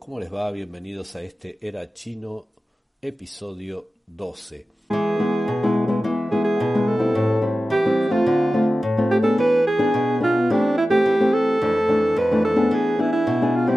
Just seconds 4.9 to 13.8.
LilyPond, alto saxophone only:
\new Staff \with { instrumentName = "Alto saxophone" } { \time 4/4 \key e \phrygian \tempo 4 = 108 gis'2 r8 gis'16 gis'8. a'8~ | a'8 r8 g'8. f'4 r8. g'16 a'16 | b'8 gis'4 f'8 d'8 e'16 g'8. a'8~ | a'4 b'8 a'8 gis'8 e'16 e'8. f'16 g'16 | }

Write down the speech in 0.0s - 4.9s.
¿Cómo les va? Bienvenidos a este Era Chino, episodio 12.